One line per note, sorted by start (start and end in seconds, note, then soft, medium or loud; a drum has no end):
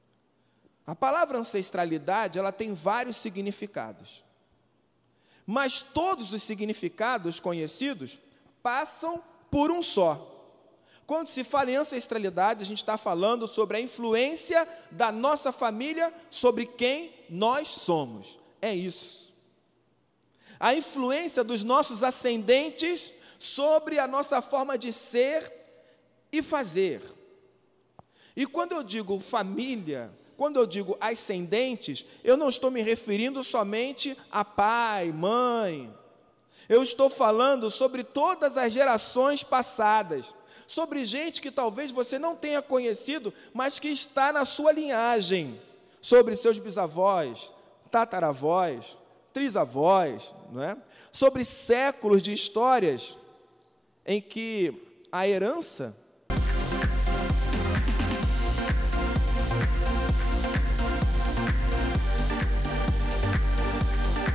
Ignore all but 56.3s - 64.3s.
56.37 56.45 F1 loud
56.37 56.62 G3 medium
56.37 56.62 C4 medium
56.37 56.62 F4 medium
56.37 56.62 C5 medium
56.37 56.62 F5 medium
56.37 kick loud
56.37 closed hi-hat medium
56.37 ride medium
56.48 clap soft
56.48 closed hi-hat soft
56.60 56.69 F1 loud
56.60 open hi-hat loud
56.72 56.81 G3 medium
56.72 56.81 C4 medium
56.72 56.81 F4 medium
56.72 56.81 C5 medium
56.72 56.81 G5 medium
56.72 closed hi-hat medium
56.83 57.00 F1 loud
56.83 56.99 G3 medium
56.83 56.99 C4 medium
56.83 56.99 F4 medium
56.83 56.99 C5 medium
56.83 56.99 F5 medium
56.83 kick loud
56.83 clap loud
56.83 closed hi-hat medium
56.83 ride medium
56.95 closed hi-hat soft
57.06 57.24 F1 medium
57.06 57.26 G3 medium
57.06 57.26 C4 medium
57.06 57.26 F4 medium
57.06 57.26 C5 medium
57.06 57.26 F5 medium
57.06 open hi-hat loud
57.18 closed hi-hat medium
57.30 57.47 F1 medium
57.30 57.39 G3 medium
57.30 57.39 C4 medium
57.30 57.39 F4 medium
57.30 57.39 C5 medium
57.30 57.39 G5 loud
57.30 kick loud
57.30 closed hi-hat medium
57.30 ride medium
57.41 57.51 G3 medium
57.41 57.51 C4 medium
57.41 57.51 F4 medium
57.41 57.51 C5 medium
57.41 57.51 G5 medium
57.41 closed hi-hat soft
57.53 57.62 F2 medium
57.53 57.62 G3 medium
57.53 57.62 C4 medium
57.53 57.62 F4 medium
57.53 57.62 C5 medium
57.53 57.62 G5 medium
57.53 snare medium
57.53 open hi-hat loud
57.65 57.73 F2 medium
57.65 57.75 G3 medium
57.65 57.75 C4 medium
57.65 57.75 F4 medium
57.65 57.75 C5 medium
57.65 57.75 D#5 medium
57.65 open hi-hat medium
57.76 57.93 F1 medium
57.76 57.97 G3 medium
57.76 57.97 C4 medium
57.76 57.97 F4 medium
57.76 57.97 C5 medium
57.76 57.97 A5 loud
57.76 kick loud
57.76 snare medium
57.76 clap loud
57.76 closed hi-hat medium
57.76 ride medium
57.88 snare medium
57.88 closed hi-hat soft
57.99 58.08 F2 medium
57.99 58.20 G3 loud
57.99 58.20 C4 medium
57.99 58.20 F4 medium
57.99 58.20 C5 medium
57.99 58.20 G5 loud
57.99 snare medium
57.99 open hi-hat loud
58.11 snare medium
58.11 closed hi-hat medium
58.23 58.31 A#1 loud
58.23 58.48 A#3 medium
58.23 58.48 C4 medium
58.23 58.48 F4 medium
58.23 58.48 C5 medium
58.23 58.48 F5 medium
58.23 kick loud
58.23 closed hi-hat medium
58.23 crash medium
58.23 ride medium
58.46 58.55 A#1 loud
58.46 open hi-hat loud
58.58 58.68 A#3 medium
58.58 58.68 C4 medium
58.58 58.68 F4 medium
58.58 58.68 C5 medium
58.58 58.68 G5 medium
58.58 closed hi-hat medium
58.69 58.86 A#1 loud
58.69 58.85 A#3 medium
58.69 58.85 C4 medium
58.69 58.85 F4 medium
58.69 58.85 C5 medium
58.69 58.85 F5 loud
58.69 kick loud
58.69 clap loud
58.69 closed hi-hat medium
58.69 ride medium
58.81 closed hi-hat soft
58.92 59.10 A#1 medium
58.92 59.12 A#3 medium
58.92 59.12 C4 medium
58.92 59.12 F4 medium
58.92 59.12 C5 medium
58.92 59.12 F5 medium
58.92 open hi-hat loud
59.04 closed hi-hat medium
59.16 59.33 A#1 medium
59.16 59.25 A#3 medium
59.16 59.25 C4 medium
59.16 59.25 F4 medium
59.16 59.25 C5 medium
59.16 59.25 G5 loud
59.16 kick loud
59.16 closed hi-hat medium
59.16 ride medium
59.27 59.43 A#3 medium
59.27 59.43 C4 medium
59.27 59.43 F4 medium
59.27 59.43 C5 medium
59.27 59.43 G5 medium
59.27 closed hi-hat soft
59.39 59.48 A#1 medium
59.39 open hi-hat loud
59.51 59.59 A#2 medium
59.51 59.60 A#3 medium
59.51 59.60 C4 medium
59.51 59.59 F4 medium
59.51 59.60 C5 medium
59.51 59.60 G5 medium
59.51 closed hi-hat medium
59.62 59.79 A#1 medium
59.62 59.83 A#3 medium
59.62 59.83 C4 medium
59.62 59.83 F4 medium
59.62 59.83 C5 medium
59.62 59.83 F5 medium
59.62 kick loud
59.62 clap loud
59.62 closed hi-hat medium
59.62 ride medium
59.74 closed hi-hat soft
59.86 60.03 A#1 medium
59.86 60.06 A#3 loud
59.86 60.06 C4 medium
59.86 60.06 F4 medium
59.86 60.06 C5 medium
59.86 60.06 G5 loud
59.86 open hi-hat loud
59.97 closed hi-hat medium
60.09 60.17 A#1 loud
60.09 60.34 A#3 medium
60.09 60.34 C4 medium
60.09 60.34 F4 medium
60.09 60.34 C5 medium
60.09 60.34 F5 medium
60.09 kick loud
60.09 closed hi-hat medium
60.09 ride medium
60.20 clap soft
60.32 60.41 A#1 loud
60.32 open hi-hat loud
60.44 60.54 A#3 medium
60.44 60.54 C4 medium
60.44 60.54 F4 medium
60.44 60.54 C5 medium
60.44 60.54 G5 medium
60.44 closed hi-hat medium
60.55 60.72 A#1 loud
60.55 60.71 A#3 medium
60.55 60.71 C4 medium
60.55 60.71 F4 medium
60.55 60.71 C5 medium
60.55 60.71 F5 medium
60.55 kick loud
60.55 clap loud
60.55 closed hi-hat medium
60.55 ride medium
60.67 closed hi-hat soft
60.79 60.96 A#1 medium
60.79 60.98 A#3 medium
60.79 60.98 C4 medium
60.79 60.98 F4 medium
60.79 60.98 C5 medium
60.79 60.98 F5 medium
60.79 open hi-hat loud
60.90 closed hi-hat medium
61.02 61.19 A#1 medium
61.02 61.11 A#3 medium
61.02 61.11 C4 medium
61.02 61.11 F4 medium
61.02 61.11 C5 medium
61.02 61.11 G5 loud
61.02 kick loud
61.02 closed hi-hat medium
61.02 ride medium
61.13 61.29 A#3 medium
61.13 61.29 C4 medium
61.13 61.29 F4 medium
61.13 61.29 C5 medium
61.13 61.29 G5 medium
61.13 closed hi-hat soft
61.25 61.34 A#1 medium
61.25 open hi-hat loud
61.37 61.45 A#2 medium
61.37 61.46 A#3 medium
61.37 61.46 C4 medium
61.37 61.46 F4 medium
61.37 61.46 C5 medium
61.37 61.46 G5 medium
61.37 open hi-hat medium
61.48 61.65 A#1 medium
61.48 61.69 A#3 medium
61.48 61.69 C4 medium
61.48 61.69 F4 medium
61.48 61.69 C5 medium
61.48 61.69 F5 medium
61.48 kick loud
61.48 clap loud
61.48 closed hi-hat medium
61.48 ride medium
61.60 closed hi-hat soft
61.71 61.89 A#1 medium
61.71 61.92 A#3 medium
61.71 61.92 C4 medium
61.71 61.92 F4 medium
61.71 61.92 C5 medium
61.71 61.92 G5 loud
61.71 open hi-hat loud
61.83 closed hi-hat medium
61.95 62.03 G1 loud
61.95 62.20 A#3 medium
61.95 62.20 D4 medium
61.95 62.20 G4 medium
61.95 62.20 D5 medium
61.95 62.20 G5 medium
61.95 kick loud
61.95 closed hi-hat medium
61.95 ride medium
62.18 62.27 G1 loud
62.18 open hi-hat loud
62.30 62.40 A#3 medium
62.30 62.40 D4 medium
62.30 62.40 G4 medium
62.30 62.40 D5 medium
62.30 62.40 A5 medium
62.30 closed hi-hat medium
62.41 62.59 G1 loud
62.41 62.57 A#3 medium
62.41 62.57 D4 medium
62.41 62.57 G4 medium
62.41 62.57 D5 medium
62.41 62.57 G5 medium
62.41 kick loud
62.41 clap loud
62.41 closed hi-hat medium
62.41 ride medium
62.53 closed hi-hat soft
62.64 62.82 G1 medium
62.64 62.84 A#3 medium
62.64 62.84 D4 medium
62.64 62.84 G4 medium
62.64 62.84 D5 medium
62.64 62.84 G5 medium
62.64 open hi-hat loud
62.76 closed hi-hat medium
62.88 63.05 G1 medium
62.88 62.97 A#3 medium
62.88 62.97 D4 medium
62.88 62.97 G4 medium
62.88 62.97 D5 medium
62.88 62.97 A5 loud
62.88 kick loud
62.88 closed hi-hat medium
62.88 ride medium
62.99 63.15 A#3 medium
62.99 63.15 D4 medium
62.99 63.15 G4 medium
62.99 63.15 D5 medium
62.99 63.15 A5 medium
62.99 closed hi-hat soft
63.11 63.20 G1 medium
63.11 open hi-hat loud
63.23 63.31 G2 medium
63.23 63.32 A#3 medium
63.23 63.32 D4 medium
63.23 63.32 G4 medium
63.23 63.32 D5 medium
63.23 63.32 A5 medium
63.23 closed hi-hat medium
63.34 63.52 G1 medium
63.34 63.55 A#3 medium
63.34 63.55 D4 medium
63.34 63.55 G4 medium
63.34 63.55 D5 medium
63.34 63.55 G5 medium
63.34 kick loud
63.34 clap loud
63.34 closed hi-hat medium
63.34 ride medium
63.46 closed hi-hat soft
63.57 63.75 G1 medium
63.57 63.78 A#3 medium
63.57 63.78 D4 medium
63.57 63.78 G4 medium
63.57 63.78 D5 medium
63.57 63.78 A5 loud
63.57 open hi-hat loud
63.69 closed hi-hat medium
63.81 63.89 G1 loud
63.81 64.06 A#3 medium
63.81 64.06 D4 medium
63.81 64.06 G4 medium
63.81 64.06 D5 medium
63.81 64.06 G5 medium
63.81 kick loud
63.81 closed hi-hat medium
63.81 ride medium
63.92 clap soft
64.04 64.13 G1 loud
64.04 open hi-hat loud
64.16 64.26 A#3 medium
64.16 64.26 D4 medium
64.16 64.26 G4 medium
64.16 64.26 D5 medium
64.16 64.26 A5 medium
64.16 closed hi-hat medium
64.27 64.35 G1 loud
64.27 64.35 A#3 medium
64.27 64.35 D4 medium
64.27 64.35 G4 medium
64.27 64.35 D5 medium
64.27 64.35 G5 medium
64.27 kick loud
64.27 clap loud
64.27 closed hi-hat medium
64.27 ride medium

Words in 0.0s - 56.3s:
A palavra ancestralidade, ela tem vários significados. Mas todos os significados conhecidos passam por um só. Quando se fala em ancestralidade, a gente está falando sobre a influência da nossa família sobre quem nós somos. É isso. A influência dos nossos ascendentes sobre a nossa forma de ser e fazer. E quando eu digo família, quando eu digo ascendentes, eu não estou me referindo somente a pai, mãe. Eu estou falando sobre todas as gerações passadas, sobre gente que talvez você não tenha conhecido, mas que está na sua linhagem, sobre seus bisavós, tataravós, trisavós, não é? Sobre séculos de histórias em que a herança